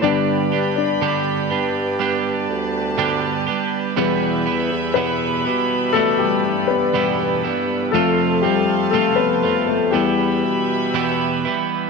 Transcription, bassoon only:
X:1
M:4/4
L:1/16
Q:1/4=60
K:Ephr
V:1 name="Bassoon" clef=bass
G,,4- G,, z G,,4 D,,4 z2 | E,,3 E,,3 B,,4 G,,6 | F,,4- F,, z F,,2 E,,2 B,,4 z2 |]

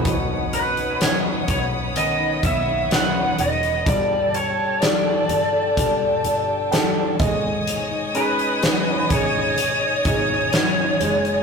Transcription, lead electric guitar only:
X:1
M:4/4
L:1/8
Q:1/4=63
K:Bmix
V:1 name="Lead electric guitar"
z B c c d e f d | =d c d4- d z | z B2 c2 c3 |]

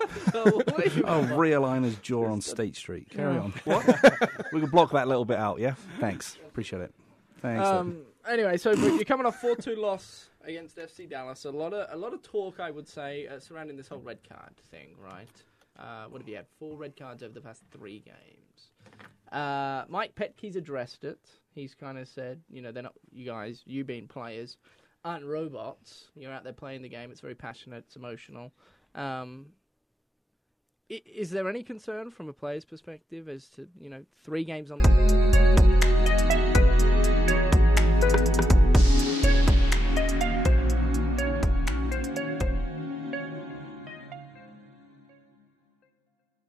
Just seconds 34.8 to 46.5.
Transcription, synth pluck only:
X:1
M:4/4
L:1/8
Q:1/4=123
K:Ebdor
V:1 name="Synth pluck"
z2 d3 ^d =e =B | z2 d3 =B z2 | z2 d3 e f c | z2 d3 c d c |
z2 d3 e f c | z2 d3 c z2 |]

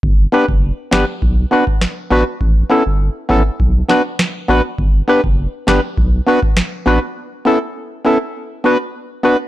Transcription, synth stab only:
X:1
M:4/4
L:1/8
Q:1/4=101
K:Bm
V:1 name="Synth stab"
z [B,DGB] z [B,DGB] z [B,DFB] z [B,DFB] | z [B,CEA] z [B,CEA] z [B,DFB] z [B,DFB] | z [B,DGB] z [B,DGB] z [B,DFB] z [B,DFB] | z [B,CEA] z [B,CEA] z [B,DFB] z [B,DFB] |]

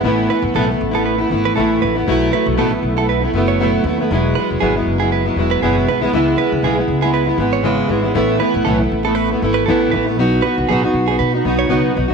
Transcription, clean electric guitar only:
X:1
M:4/4
L:1/16
Q:"Swing 16ths" 1/4=118
K:Alyd
V:1 name="Clean electric guitar"
z2 B z A z2 A B z2 B A z B z | z2 B z A z2 A B z2 c2 z3 | z2 B z G z2 G B z2 B G z B z | z2 B z G z2 G B z2 c2 z3 |
z2 B z A z2 A B z2 B A z B z | z2 B z G z2 G B z2 c2 z3 |]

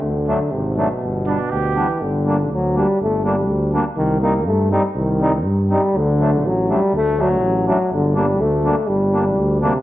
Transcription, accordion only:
X:1
M:2/4
L:1/8
Q:1/4=122
K:G
V:1 name="Accordion"
z [F,A,D] z [F,A,D] | z [G,B,D] z [G,B,D] | [K:Gm] z [G,B,D] z [G,B,D] | z [G,B,D] z [G,B,D] |
z [G,CE] z [G,CE] | z [G,CE] z [G,CE] | z [^F,A,D] z [F,A,D] | z [^F,A,D] z [F,A,D] |
z [G,B,D] z [G,B,D] | z [G,B,D] z [G,B,D] |]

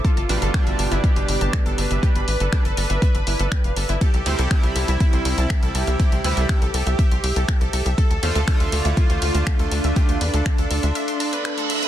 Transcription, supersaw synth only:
X:1
M:4/4
L:1/8
Q:1/4=121
K:C
V:1 name="Supersaw synth"
F4 G3 B- | B8 | G4 E3 G- | G8 |
A4 F3 D- | D8 |]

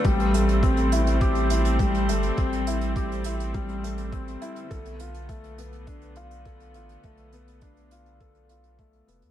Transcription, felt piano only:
X:1
M:4/4
L:1/8
Q:1/4=103
K:Am
V:1 name="Felt piano"
G, A, C E G E G, A, | C E G E G, A, C E | A F A, B, D F A F | A, B, D F A F A, B, |]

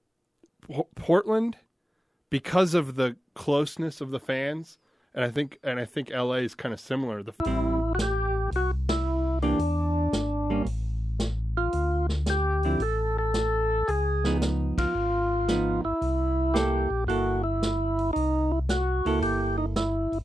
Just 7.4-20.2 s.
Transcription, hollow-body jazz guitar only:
X:1
M:4/4
L:1/8
Q:"Swing" 1/4=112
K:Cmix
V:1 name="Hollow-body jazz guitar"
[G,CE] z6 [E,B,DG] | z3 [G,B,_D] z4 | z3 [D,F,CE] z4 | z [F,_C_E]3 z2 [F,CE] z |
z2 [B,EA] z [B,EA] z3 | z3 [B,EA]3 z2 |]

